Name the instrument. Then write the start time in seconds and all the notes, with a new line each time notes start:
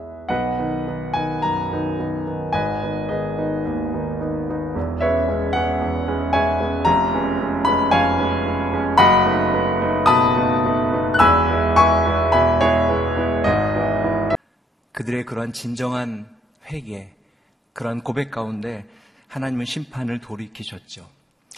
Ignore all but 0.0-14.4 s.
grand piano
Already playing: E2 E3 G#3 B3 G#4 B4 E5
0.29 B1 B2 B4 D#5 F#5
0.59 D#3 B3 D#4
0.88 D#3 B3 D#4
1.14 D#3 B3 D#4 G#5
1.42 F#2 A#5
1.73 D#3 B3 D#4
2.00 D#3 B3 D#4
2.27 D#3 B3 D#4
2.53 G#1 G#2 B4 D#5 G#5
2.83 D#3 B3 D#4
3.09 D#3 B3 D#4 G#4 B4 D#5
3.38 D#3 B3 D#4
3.65 D#2
3.93 D#3 B3 D#4
4.20 D#3 B3 D#4
4.49 D#3 B3 D#4
4.75 E1 E2
5.01 G#3 B3 C#4 B4 C#5 E5
5.28 G#3 B3 C#4
5.53 G#3 B3 C#4 F#5
5.81 E2
6.08 G#3 B3 C#4
6.33 G#3 B3 C#4 C#5 E5 G#5
6.60 G#3 B3 C#4
6.85 F1 F2 A#5
7.14 G#3 B3 C#4
7.40 G#3 B3 C#4
7.65 G#3 B3 C#4 B5
7.91 F2 C#5 F5 G#5
8.19 G#3 B3 C#4
8.46 G#3 B3 C#4
8.73 G#3 B3 C#4
8.98 F#1 F#2 D#5 F#5 B5
9.25 A3 B3 D#4
9.53 A3 B3 D#4
9.81 A3 B3 D#4
10.06 B2 A5 B5 D#6
10.37 A3 B3 D#4
10.65 A3 B3 D#4
10.93 A3 B3 D#4
11.14 F#6
11.19 E1 E2 G#5 B5 E6
11.50 G#3 B3 E4
11.76 G#3 B3 E4 E5 G#5 C#6
12.06 G#3 B3 E4
12.32 B2 E5 G#5 B5
12.61 G#3 B3 E4 G#4 C#5
12.89 G#3 B3 E4
13.17 G#3 B3 E4
13.44 G#1 G#2 D#5
13.76 E3 B3 E4
14.04 E3 B3 E4
14.30 E3 E5